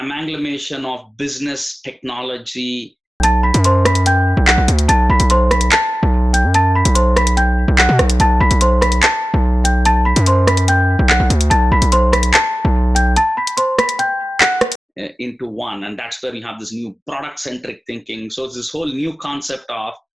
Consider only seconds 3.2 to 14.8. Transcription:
<<
  \new Staff \with { instrumentName = "Celesta" } { \time 4/4 \key c \lydian \tempo 4 = 145 <a'' a'''>8 <b'' b'''>8 <c'' c'''>8 <b'' b'''>8 <g'' g'''>4 <fis'' fis'''>8 r8 | <a'' a'''>8 <b'' b'''>8 <c'' c'''>8 <b'' b'''>8 <a'' a'''>4. <g'' g'''>8 | <a'' a'''>8 <b'' b'''>8 <c'' c'''>8 <b'' b'''>8 <g'' g'''>4 <fis'' fis'''>8 r8 | <a'' a'''>8 <b'' b'''>8 <c'' c'''>8 <b'' b'''>8 <a'' a'''>4. <g'' g'''>8 |
<a'' a'''>8 <b'' b'''>8 <c'' c'''>8 <b'' b'''>8 <g'' g'''>4 <fis'' fis'''>8 r8 | <a'' a'''>8 <b'' b'''>8 <c'' c'''>8 <b'' b'''>8 <a'' a'''>4. <g'' g'''>8 | <a'' a'''>8 <b'' b'''>8 <c'' c'''>8 <b'' b'''>8 <g'' g'''>4 <fis'' fis'''>8 r8 | }
  \new Staff \with { instrumentName = "808-style bass" } { \clef bass \time 4/4 \key c \lydian b,,8. fis,2 b,,8 b,,16 d,8 | b,,8 b,,16 b,,4~ b,,16 r8. b,,4 fis,16~ | fis,8. b,,2 b,,8 b,16 b,,8 | b,,8 b,,16 b,,4~ b,,16 r8. b,,4~ b,,16~ |
b,,8. fis,2 b,,8 b,,16 d,8 | b,,8 b,,16 b,,4~ b,,16 r8. b,,4~ b,,16 | r1 | }
  \new DrumStaff \with { instrumentName = "Drums" } \drummode { \time 4/4 hh8. hh16 hh8 <hh ss>16 hh16 hh4 hc8 hh16 hh16 | hh8. hh16 hh8 <hh ss>16 hh16 <hc hh>4 r8 hh8 | hh8. hh16 hh8 <hh ss>16 hh16 hh4 hc8 <hh ss>16 hh16 | hh8. hh16 hh8 <hh ss>16 hh16 <hc hh>4 r8 hh8 |
hh8. hh16 hh8 <hh ss>16 hh16 hh4 hc8 hh16 hh16 | hh8. hh16 hh8 <hh ss>16 hh16 <hc hh>4 r8 hh8 | hh8. hh16 hh8 <hh ss>16 hh16 hh4 hc8 <hh ss>16 hh16 | }
>>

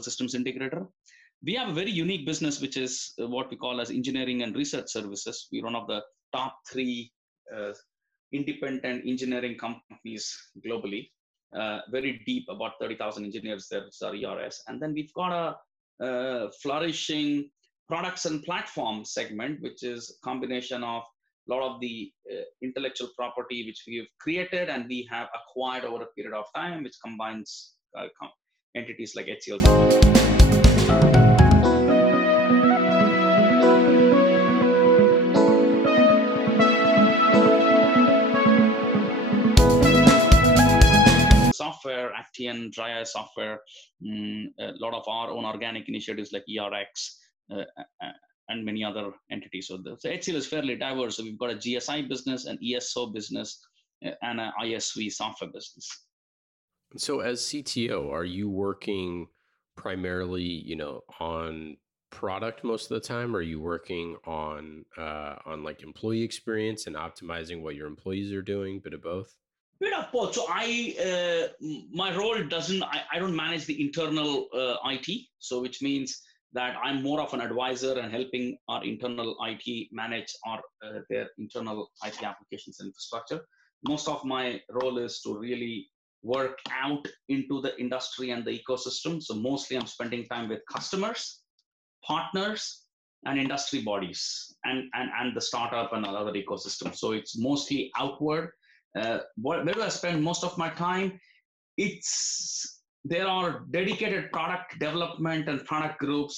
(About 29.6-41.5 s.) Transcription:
<<
  \new Staff \with { instrumentName = "Soft synth lead" } { \time 4/4 \key b \mixolydian \tempo 4 = 121 r1 | r8 dis''4. e''32 fis''32 e''16 e''4. | b'4 cis''4 b'4. r8 | r8 dis''4 r8 e''8 e''4. |
e''4. cis''4 r4. | r8 e''4. gis''8 gis''4. | }
  \new Staff \with { instrumentName = "FM electric piano" } { \time 4/4 \key b \mixolydian << { r2 r8 e''8 fis''8 gis''8 | r1 | r1 | r1 |
r1 | r1 | } \\ { <dis' fis' gis' bis'>1 | <b e' fis' b'>1 | <b e' fis' b'>2.~ <b e' fis' b'>8 <cis' e' a' b'>8~ | <cis' e' a' b'>2.~ <cis' e' a' b'>8 <cis' e' a' b'>8~ |
<cis' e' a' b'>2.~ <cis' e' a' b'>8 r8 | <b e' gis' b'>1 | } >> }
  \new Staff \with { instrumentName = "Clean electric guitar" } { \time 4/4 \key b \mixolydian r8 bis16 gis16 bis16 r8 gis16 gis16 r8 fis16 r8 fis16 gis16 | r8 cis'16 b16 cis'16 r8 b16 b16 r8 gis16 r8 gis16 b16 | r8 cis'16 b16 cis'16 r8 b16 b16 r8 gis16 r8 gis16 a16 | r8 cis'16 b16 cis'16 r8 a16 a16 r8 gis16 r8 gis16 a16 |
r8 cis'16 b16 cis'16 r8 a16 a16 r8 gis16 r8 gis16 a16 | r8 cis'16 b16 cis'16 r8 b16 b16 r8 gis16 r8 gis16 b16 | }
  \new Staff \with { instrumentName = "String machine" } { \time 4/4 \key b \mixolydian << { <gis fis'>1 | <fis e'>1~ | <fis e'>2.~ <fis e'>8 <a cis'>8~ | <a cis'>1~ |
<a cis'>1 | <gis e'>1 | } \\ { c'1 | b1~ | b2.~ b8 b8~ | b1~ |
b1~ | b1 | } >> }
  \new Staff \with { instrumentName = "Slap bass" } { \clef bass \time 4/4 \key b \mixolydian gis,,8 r16 gis,,16 gis,,8 gis,,8 gis,,8 a,,8 gis,,8 gis,,8 | r1 | r1 | r1 |
r1 | gis,,8 gis,,8. r16 gis,,8 gis,,8 gis,,8 e,,8 fis,,8 | }
  \new DrumStaff \with { instrumentName = "Drums" } \drummode { \time 4/4 <hh bd>8 hh16 <hh bd>16 <hh sn>8 <hh bd>16 hh16 <bd sn>16 sn8 tommh16 toml8 tomfh16 tomfh16 | r4 r4 r4 r4 | r4 r4 r4 r4 | r4 r4 r4 r4 |
r4 r4 r4 r4 | <hh bd>16 hh16 hh16 hh16 sn16 hh16 <hh bd>16 hh16 hh16 hh16 <hh bd>16 hh16 sn16 hh16 <hho bd>16 hh16 | }
>>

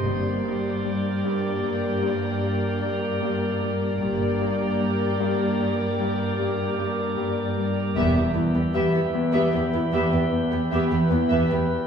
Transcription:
<<
  \new Staff \with { instrumentName = "Violin section" } { \time 5/4 \key g \phrygian \tempo 4 = 76 d''1~ d''4 | d''1~ d''4 | e''16 g'16 b'16 g'16 e''16 g'16 r16 e''16 g'16 b'16 e''16 g'16 r16 g'16 e''16 g'16 b'16 e''16 g'16 r16 | }
  \new Staff \with { instrumentName = "Synth texture" } { \time 5/4 \key g \phrygian <g' bes' d''>1~ <g' bes' d''>4 | <g' bes' d''>1~ <g' bes' d''>4 | <g' b' e''>1~ <g' b' e''>4 | }
  \new Staff \with { instrumentName = "Viola section" } { \time 5/4 \key g \phrygian <bes g'>1~ <bes g'>4 | <bes g'>1~ <bes g'>4 | <b g'>16 b16 <b e'>16 b16 <b g'>16 b16 r16 <b g'>16 b16 <b e'>16 <b g'>16 b16 r16 b16 <b g'>16 b16 <b e'>16 <b g'>16 b16 r16 | }
  \new Staff \with { instrumentName = "Harp" } { \clef bass \time 5/4 \key g \phrygian g,8 g,8 g8 g,8 g,8 g,8 g,8 g,8 g,8 g8 | g,8 g,8 g8 g,8 g,8 g,8 g,8 g,8 g,8 g8 | e,8 e,8 e8 e,8 e,8 e,8 e,8 e,8 e,8 e8 | }
  \new Staff \with { instrumentName = "Cello section" } { \clef bass \time 5/4 \key g \phrygian g,1~ g,4 | g,1~ g,4 | e,16 e,16 e,16 e,16 e,16 e,16 r16 e,16 e,16 e,16 e,16 e,16 r16 e,16 e,16 e,16 e,16 e,16 e,16 r16 | }
  \new Staff \with { instrumentName = "Double bass section" } { \clef bass \time 5/4 \key g \phrygian g,,4 r1 | g,,4 r1 | e,,16 r1 r8. | }
>>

